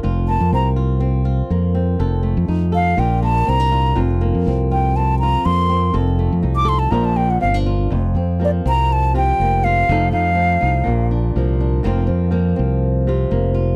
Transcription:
0.03 fingered electric bass F1, nylon-string guitar F2 F4
0.28 nylon-string guitar A#3, flute A5
0.40 fingered electric bass F2
0.52 fingered electric bass C2, nylon-string guitar C4, flute A#5
0.76 nylon-string guitar F4
1.00 nylon-string guitar C4
1.25 nylon-string guitar F4
1.50 fingered electric bass F2, nylon-string guitar A#3
1.75 nylon-string guitar C4
1.99 fingered electric bass F1, nylon-string guitar F2 A4
2.23 nylon-string guitar A3
2.37 fingered electric bass F2
2.48 fingered electric bass F2, nylon-string guitar D#4
2.72 nylon-string guitar A4, flute F5
2.97 fingered electric bass A#1, nylon-string guitar A#2 F4, flute G5
3.23 nylon-string guitar A#3, flute A5
3.47 fingered electric bass C2, nylon-string guitar C4, flute A#5
3.60 nylon-string guitar D4
3.72 nylon-string guitar F4
3.95 fingered electric bass F1, nylon-string guitar F2 F4
4.21 nylon-string guitar A#3
4.34 fingered electric bass F2
4.47 fingered electric bass C2, nylon-string guitar C4
4.71 nylon-string guitar F4, flute G5
4.96 nylon-string guitar C4, flute A5
5.19 nylon-string guitar F4, flute A#5
5.45 fingered electric bass F2, nylon-string guitar A#3, flute C6
5.69 nylon-string guitar C4
5.94 fingered electric bass F1, nylon-string guitar F2 A4
6.19 nylon-string guitar A3
6.32 fingered electric bass F2
6.43 fingered electric bass C2, nylon-string guitar D#4
6.56 flute D6
6.65 nylon-string guitar A4, flute C6
6.79 flute A5
6.91 fingered electric bass A#1, nylon-string guitar A#2 F3 A#3 D4 F4, flute A#5
7.05 flute A5
7.16 nylon-string guitar A#3, flute G5
7.30 flute F#5
7.41 fingered electric bass G1, nylon-string guitar C4, flute F5
7.54 nylon-string guitar D4
7.66 nylon-string guitar F4
7.90 fingered electric bass F1, nylon-string guitar F2
8.15 fingered electric bass F2, nylon-string guitar C4
8.40 nylon-string guitar F3 A#3
8.45 flute D5
8.66 fingered electric bass C2, nylon-string guitar C4, flute A#5
8.93 flute A5
9.14 nylon-string guitar C3 F4, flute G5
9.40 fingered electric bass F1, nylon-string guitar A#3
9.64 nylon-string guitar F4, flute F5
9.89 fingered electric bass F1, nylon-string guitar F2 F3 A3 D#4 A4
10.11 fingered electric bass F2, nylon-string guitar D#4, flute F5
10.34 nylon-string guitar F3 A3
10.61 fingered electric bass C2, nylon-string guitar D#4
10.84 fingered electric bass A#1, nylon-string guitar A#2
11.11 nylon-string guitar D4
11.36 fingered electric bass C2, nylon-string guitar F3 A#3
11.60 nylon-string guitar D4
11.83 fingered electric bass F1, nylon-string guitar F2 F3 A#3 C4 F4
12.07 fingered electric bass F2, nylon-string guitar C4
12.31 nylon-string guitar F3 A#3
12.56 fingered electric bass C2, nylon-string guitar C4
13.07 nylon-string guitar C3 F4
13.31 fingered electric bass F1, nylon-string guitar A#3
13.54 nylon-string guitar F4

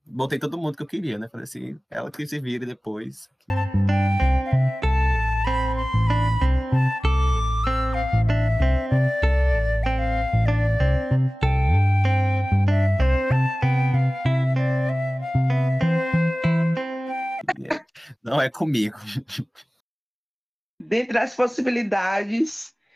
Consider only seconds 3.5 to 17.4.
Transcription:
Already playing: picked electric bass G2, clean electric guitar C4
3.56 flute A5
3.74 picked electric bass G2
3.88 clean electric guitar D4, flute G5
4.20 picked electric bass C2, clean electric guitar C4
4.46 flute F5
4.51 picked electric bass C3, flute E5
4.83 picked electric bass C2, clean electric guitar A4, flute A5
5.15 picked electric bass A1
5.45 clean electric guitar C4, flute B5
5.76 flute C6
5.94 picked electric bass A1
6.07 clean electric guitar D4, flute B5
6.41 picked electric bass C2, clean electric guitar C4
6.71 picked electric bass C3, flute A5
7.02 picked electric bass C2, clean electric guitar A4, flute D6
7.35 picked electric bass A1
7.64 clean electric guitar C4, flute E6
7.94 flute F5
8.13 picked electric bass A1
8.26 clean electric guitar D4, flute E5
8.60 picked electric bass C2, clean electric guitar C4
8.89 picked electric bass C3, flute D5
9.23 picked electric bass C2, clean electric guitar A4
9.54 picked electric bass A1
9.83 clean electric guitar C4, flute G5
9.99 flute F5
10.33 picked electric bass A1
10.46 clean electric guitar D4, flute D5
10.80 picked electric bass C2, clean electric guitar C4
11.11 picked electric bass C3
11.41 picked electric bass C2, clean electric guitar A4, flute G5
11.74 picked electric bass G2
12.05 clean electric guitar C4
12.52 picked electric bass G2
12.68 clean electric guitar D4, flute E5
12.99 picked electric bass C2, clean electric guitar C4, flute C5
13.30 picked electric bass C3, flute A5
13.62 picked electric bass C3, clean electric guitar B3, flute G5
13.94 picked electric bass C3, flute F5
14.25 picked electric bass C3, clean electric guitar E4, flute E5
14.56 clean electric guitar C4, flute D5
14.89 flute E5
15.21 flute F5
15.35 picked electric bass C3
15.44 flute F5
15.50 clean electric guitar B3, flute E5
15.81 picked electric bass E3, clean electric guitar C4, flute C5
16.14 picked electric bass E3
16.44 picked electric bass E3, clean electric guitar E4
16.77 clean electric guitar C4
17.08 flute G5

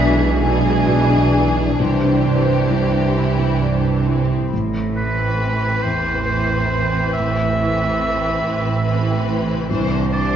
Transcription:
Already playing: felt piano B1 B2 G#3 D4, double bass section B1, cello section B2, harp B2 B3 D4 D5, viola section E3, french horn section G#3 D4, violin section D4 G#4, flute section E5
0.00 harp G#3
0.20 felt piano E4
0.42 viola section E3, felt piano D4, violin section D4 G#4, harp E4, flute section G#5
0.65 felt piano G#3
0.87 felt piano B2, harp D5
1.10 felt piano D4
1.33 felt piano G#3, harp E4
1.56 felt piano E4
1.79 double bass section C2, felt piano C2, harp C3, cello section C3, french horn section E3, viola section E3, violin section D4 G4, flute section C5
2.03 felt piano D4
2.26 felt piano G2, harp C4
2.48 felt piano D4
2.71 felt piano G3, harp G3
2.94 felt piano E4
3.17 felt piano D4, violin section E4, harp E4
3.39 felt piano G3
3.61 felt piano G2, violin section D4, harp D5
3.85 felt piano D4
4.07 felt piano G3, violin section C4, harp E4
4.30 harp A2, felt piano E4
4.38 harp C4
4.43 harp E4
4.47 harp B5
4.52 double bass section A1, felt piano A1, cello section A2
4.96 viola section E3, violin section C4 B4, oboe B4
5.82 double bass section A1, felt piano E2, cello section A2, oboe C5
6.27 viola section E3, violin section C4 B4
7.13 double bass section A1, cello section A2, oboe E5
7.56 viola section E3, violin section C4 B4
8.42 double bass section A1, cello section A2
8.85 viola section E3, violin section C4 B4
9.53 harp C3
9.57 harp C4
9.61 harp E4
9.66 cello section C2, viola section E3, harp D5
9.70 double bass section C2, felt piano C2, violin section D4 C5
10.11 viola section E3, violin section D4 C5, oboe D5

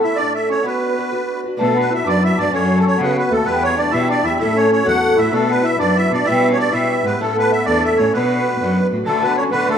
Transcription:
Already playing: harp A5 B5 C#6
0.03 twelve-string acoustic guitar A3 C#4 E4 A4, bass clarinet E4, accordion E5, harp E6
0.16 twelve-string acoustic guitar C#4 E4 A4, bass clarinet D4, accordion D5, harp D6
0.20 twelve-string acoustic guitar A2 A3
0.35 accordion E5, harp E6
0.48 bass clarinet C#4, twelve-string acoustic guitar A4, accordion C#5, harp C#6
0.53 twelve-string acoustic guitar C#4 E4
0.62 bass clarinet B3, twelve-string acoustic guitar B3 D4 F#4, harp B5
0.66 twelve-string acoustic guitar B4, accordion B4
0.96 twelve-string acoustic guitar B3 D4 F#4 B4
1.11 twelve-string acoustic guitar B3 D4 F#4 B4
1.43 twelve-string acoustic guitar D4 F#4 B4
1.57 cello B2, bass clarinet A3, twelve-string acoustic guitar B3 D4 F#4 B4, harp A5
1.62 accordion A4
1.75 bass clarinet B3, harp B5
1.80 accordion B4
1.90 twelve-string acoustic guitar B3 D4 F#4 B4, bass clarinet E4, harp E6
1.95 accordion E5
2.04 cello F#2, twelve-string acoustic guitar B3 D4 F#4 B4, bass clarinet D4, harp D6
2.08 accordion D5
2.22 bass clarinet E4, accordion E5, harp E6
2.37 cello G2, bass clarinet D4, twelve-string acoustic guitar D4 F#4 B4, accordion D5, harp D6
2.52 cello F#2, twelve-string acoustic guitar F#3 A3 C#4 F#4, bass clarinet C#4, accordion C#5, harp C#6
2.76 accordion A4, harp A5
2.83 twelve-string acoustic guitar F#3 A3 C#4, harp C#6
2.87 twelve-string acoustic guitar F#4, accordion C#5
2.97 cello C#3, twelve-string acoustic guitar A3 F#4, bass clarinet B3, harp B5
3.02 twelve-string acoustic guitar F#3 C#4, accordion B4
3.16 bass clarinet B3, accordion B4, harp B5
3.31 cello D#2, bass clarinet A3, twelve-string acoustic guitar A3 C#4 F#4, accordion A4, harp A5
3.44 cello E2, twelve-string acoustic guitar E3 G3 B3 G4, bass clarinet B3, accordion B4, harp B5
3.63 accordion C#5, harp C#6
3.76 twelve-string acoustic guitar E3 G3 B3, bass clarinet D4, accordion D5, harp D6
3.81 twelve-string acoustic guitar G4
3.91 cello B2, twelve-string acoustic guitar E3 G3 B3 G4, bass clarinet E4, accordion E5, harp E6
4.09 bass clarinet D4, accordion D5, harp D6
4.24 cello E2, twelve-string acoustic guitar G3 B3 G4, bass clarinet E4, accordion E5, harp E6
4.39 cello A2, twelve-string acoustic guitar A2 A3 C#4 E4 A4, bass clarinet E4, accordion E5, harp E6
4.55 bass clarinet C#4, accordion C#5, harp C#6
4.69 twelve-string acoustic guitar A3 C#4 E4, bass clarinet C#4, accordion C#5, harp C#6
4.73 twelve-string acoustic guitar A4
4.84 cello E2, twelve-string acoustic guitar A2 A3 C#4 E4 A4, bass clarinet F#4, accordion F#5, harp F#6
5.03 harp F#6
5.16 cello A2, twelve-string acoustic guitar C#4 E4 A4, bass clarinet E4, accordion E5, harp E6
5.31 cello B2, bass clarinet A3, twelve-string acoustic guitar B3 D4 F#4 B4, accordion A4, harp A5
5.49 bass clarinet B3, accordion B4, harp B5
5.62 twelve-string acoustic guitar B3 D4 F#4 B4, bass clarinet E4, accordion E5, harp E6
5.77 cello F#2, twelve-string acoustic guitar B3 D4 F#4 B4, bass clarinet D4, accordion D5, harp D6
5.97 bass clarinet E4, accordion E5, harp E6
6.10 cello B2, twelve-string acoustic guitar D4 F#4 B4, accordion D5, harp D6
6.14 bass clarinet D4
6.24 twelve-string acoustic guitar B2 G3 B3 E4 G4 B4, cello B2, bass clarinet E4, accordion E5, harp E6
6.50 bass clarinet C#4, accordion C#5, harp C#6
6.57 twelve-string acoustic guitar B3 E4 G4 B4, bass clarinet D4, accordion D5, harp D6
6.71 cello B2, twelve-string acoustic guitar B2 G3 B3 E4 G4 B4, bass clarinet E4, accordion E5, harp E6
7.04 cello G#2, bass clarinet B3, twelve-string acoustic guitar B3 E4 G4 B4, accordion B4
7.19 cello A2, twelve-string acoustic guitar A2 A3 C#4 E4 A4, bass clarinet A3, accordion A4, harp A5
7.37 bass clarinet B3, accordion B4, harp B5
7.52 twelve-string acoustic guitar A3 C#4 E4 A4, accordion E5, harp E6
7.66 cello E2, twelve-string acoustic guitar A2 A3 C#4 E4 A4, bass clarinet D4, accordion D5, harp D6
7.83 accordion E5, harp E6
7.97 cello A2, bass clarinet C#4, twelve-string acoustic guitar E4 A4, accordion C#5, harp C#6
8.13 cello B2, bass clarinet B3, twelve-string acoustic guitar B3 D4 F#4 B4, accordion B4, harp B5
8.47 twelve-string acoustic guitar B3 D4 F#4 B4
8.60 cello F#2, twelve-string acoustic guitar B3 D4 F#4 B4
8.91 cello A2, twelve-string acoustic guitar F#4 B4
8.96 twelve-string acoustic guitar D4
9.06 twelve-string acoustic guitar D2 A2 D3 A3 D4 F#4, cello D3, bass clarinet A3, accordion A4, harp A5
9.22 twelve-string acoustic guitar D3 A3 D4 F#4, bass clarinet B3, accordion B4, harp B5
9.37 twelve-string acoustic guitar D3 A3 D4 F#4, bass clarinet C#4, accordion C#5, harp C#6
9.51 twelve-string acoustic guitar D2 A2 D3 A3 D4 F#4, cello D3, bass clarinet B3, accordion B4, harp B5
9.68 twelve-string acoustic guitar D3 A3 D4 F#4, bass clarinet A3, accordion A4, harp A5

